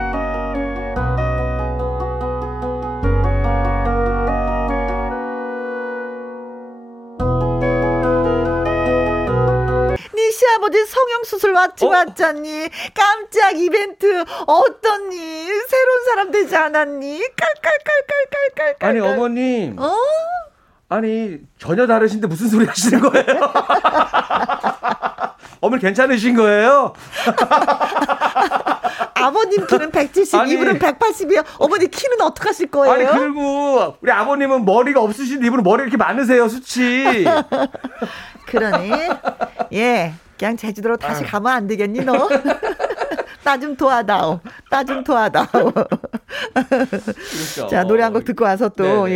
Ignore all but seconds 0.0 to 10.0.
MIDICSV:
0, 0, Header, 1, 5, 480
1, 0, Start_track
1, 0, Key_signature, 5, "major"
1, 0, Tempo, 415512
1, 1112, Time_signature, 5, 2, 24, 8
1, 11509, End_track
2, 0, Start_track
2, 0, Title_t, "Clarinet"
2, 0, Program_c, 0, 71
2, 0, Note_on_c, 0, 78, 82
2, 147, Note_off_c, 0, 78, 0
2, 154, Note_on_c, 0, 75, 78
2, 629, Note_on_c, 0, 73, 73
2, 647, Note_off_c, 0, 75, 0
2, 1102, Note_off_c, 0, 73, 0
2, 1109, Note_on_c, 0, 71, 75
2, 1335, Note_off_c, 0, 71, 0
2, 1360, Note_on_c, 0, 75, 77
2, 2030, Note_off_c, 0, 75, 0
2, 3504, Note_on_c, 0, 70, 74
2, 3745, Note_on_c, 0, 73, 85
2, 3762, Note_off_c, 0, 70, 0
2, 4460, Note_on_c, 0, 70, 79
2, 4477, Note_off_c, 0, 73, 0
2, 4948, Note_on_c, 0, 75, 89
2, 4966, Note_off_c, 0, 70, 0
2, 5416, Note_off_c, 0, 75, 0
2, 5426, Note_on_c, 0, 73, 74
2, 5859, Note_off_c, 0, 73, 0
2, 5897, Note_on_c, 0, 71, 79
2, 7783, Note_off_c, 0, 71, 0
2, 8802, Note_on_c, 0, 73, 86
2, 9280, Note_on_c, 0, 71, 74
2, 9297, Note_off_c, 0, 73, 0
2, 9513, Note_off_c, 0, 71, 0
2, 9520, Note_on_c, 0, 70, 77
2, 9761, Note_on_c, 0, 71, 77
2, 9779, Note_off_c, 0, 70, 0
2, 9989, Note_off_c, 0, 71, 0
2, 9995, Note_on_c, 0, 75, 89
2, 10718, Note_on_c, 0, 70, 73
2, 10736, Note_off_c, 0, 75, 0
2, 10955, Note_on_c, 0, 71, 76
2, 10972, Note_off_c, 0, 70, 0
2, 11435, Note_on_c, 0, 73, 91
2, 11452, Note_off_c, 0, 71, 0
2, 11509, Note_off_c, 0, 73, 0
2, 11509, End_track
3, 0, Start_track
3, 0, Title_t, "French horn"
3, 0, Program_c, 1, 60
3, 8314, Note_on_c, 1, 64, 84
3, 10669, Note_off_c, 1, 64, 0
3, 10720, Note_on_c, 1, 66, 88
3, 11509, Note_off_c, 1, 66, 0
3, 11509, End_track
4, 0, Start_track
4, 0, Title_t, "Hammered dulcimer"
4, 0, Program_c, 2, 15
4, 0, Note_on_c, 2, 58, 66
4, 0, Note_on_c, 2, 61, 71
4, 0, Note_on_c, 2, 66, 59
4, 0, Note_on_c, 2, 68, 55
4, 145, Note_off_c, 2, 61, 0
4, 149, Note_on_c, 2, 61, 62
4, 391, Note_on_c, 2, 70, 60
4, 629, Note_off_c, 2, 61, 0
4, 633, Note_on_c, 2, 61, 60
4, 870, Note_off_c, 2, 66, 0
4, 875, Note_on_c, 2, 66, 56
4, 1109, Note_on_c, 2, 59, 72
4, 1178, Note_off_c, 2, 58, 0
4, 1178, Note_off_c, 2, 70, 0
4, 1351, Note_off_c, 2, 66, 0
4, 1355, Note_on_c, 2, 66, 56
4, 1588, Note_off_c, 2, 59, 0
4, 1592, Note_on_c, 2, 59, 58
4, 1829, Note_off_c, 2, 68, 0
4, 1833, Note_on_c, 2, 68, 59
4, 2067, Note_off_c, 2, 59, 0
4, 2072, Note_on_c, 2, 59, 64
4, 2305, Note_off_c, 2, 66, 0
4, 2309, Note_on_c, 2, 66, 61
4, 2545, Note_off_c, 2, 59, 0
4, 2549, Note_on_c, 2, 59, 66
4, 2786, Note_off_c, 2, 68, 0
4, 2791, Note_on_c, 2, 68, 63
4, 3022, Note_off_c, 2, 59, 0
4, 3027, Note_on_c, 2, 59, 69
4, 3257, Note_off_c, 2, 68, 0
4, 3262, Note_on_c, 2, 68, 63
4, 3499, Note_off_c, 2, 61, 0
4, 3503, Note_on_c, 2, 61, 69
4, 3734, Note_off_c, 2, 66, 0
4, 3738, Note_on_c, 2, 66, 65
4, 3974, Note_on_c, 2, 58, 66
4, 4044, Note_off_c, 2, 59, 0
4, 4207, Note_off_c, 2, 66, 0
4, 4212, Note_on_c, 2, 66, 59
4, 4445, Note_off_c, 2, 58, 0
4, 4450, Note_on_c, 2, 58, 71
4, 4686, Note_off_c, 2, 66, 0
4, 4690, Note_on_c, 2, 66, 61
4, 4928, Note_off_c, 2, 61, 0
4, 4933, Note_on_c, 2, 61, 64
4, 5168, Note_on_c, 2, 70, 60
4, 5404, Note_off_c, 2, 61, 0
4, 5408, Note_on_c, 2, 61, 65
4, 5636, Note_off_c, 2, 66, 0
4, 5640, Note_on_c, 2, 66, 69
4, 6763, Note_off_c, 2, 68, 0
4, 8312, Note_on_c, 2, 59, 83
4, 8381, Note_off_c, 2, 58, 0
4, 8381, Note_off_c, 2, 70, 0
4, 8555, Note_on_c, 2, 68, 61
4, 8790, Note_off_c, 2, 59, 0
4, 8795, Note_on_c, 2, 59, 62
4, 9031, Note_off_c, 2, 68, 0
4, 9036, Note_on_c, 2, 68, 64
4, 9274, Note_off_c, 2, 59, 0
4, 9278, Note_on_c, 2, 59, 74
4, 9394, Note_off_c, 2, 66, 0
4, 9514, Note_off_c, 2, 68, 0
4, 9519, Note_on_c, 2, 68, 59
4, 9758, Note_off_c, 2, 59, 0
4, 9763, Note_on_c, 2, 59, 62
4, 9872, Note_off_c, 2, 61, 0
4, 9992, Note_off_c, 2, 68, 0
4, 9997, Note_on_c, 2, 68, 68
4, 10229, Note_off_c, 2, 59, 0
4, 10234, Note_on_c, 2, 59, 77
4, 10463, Note_off_c, 2, 68, 0
4, 10468, Note_on_c, 2, 68, 71
4, 10704, Note_off_c, 2, 59, 0
4, 10709, Note_on_c, 2, 59, 78
4, 10945, Note_on_c, 2, 66, 62
4, 11176, Note_off_c, 2, 59, 0
4, 11181, Note_on_c, 2, 59, 69
4, 11415, Note_off_c, 2, 66, 0
4, 11419, Note_on_c, 2, 66, 62
4, 11509, Note_off_c, 2, 59, 0
4, 11509, Note_off_c, 2, 66, 0
4, 11509, Note_off_c, 2, 68, 0
4, 11509, End_track
5, 0, Start_track
5, 0, Title_t, "Upright bass"
5, 0, Program_c, 3, 32
5, 0, Note_on_c, 3, 30, 63
5, 1069, Note_off_c, 3, 30, 0
5, 1112, Note_on_c, 3, 35, 66
5, 3460, Note_off_c, 3, 35, 0
5, 3499, Note_on_c, 3, 30, 78
5, 5833, Note_off_c, 3, 30, 0
5, 8313, Note_on_c, 3, 28, 77
5, 10668, Note_off_c, 3, 28, 0
5, 10717, Note_on_c, 3, 35, 69
5, 11509, Note_off_c, 3, 35, 0
5, 11509, End_track
0, 0, End_of_file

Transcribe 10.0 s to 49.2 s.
네 시아버지 성형 수술 왔지, 어? 왔잖니? 깜짝 이벤트, 어떻니? 새로운 사람 되지 않았니? 깔깔깔깔깔깔깔. 아니, 어머님. 어? 아니, 전혀 다르신데 무슨 소리 하시는 거예요? 어머니 괜찮으신 거예요? 아버님 키는 170, 아니, 이분은 180이요. 어머니 키는 어떡 하실 거예요? 아니, 그리고 우리 아버님은 머리가 없으신 이분은 머리 이렇게 많으세요, 수치. 그러니, 예. 그냥 제주도로 다시 아. 가면 안 되겠니, 너? 나 좀 도와다오. 나 좀 도와다오. 그렇죠. 자, 노래 한 곡 듣고 와서 또, 네네.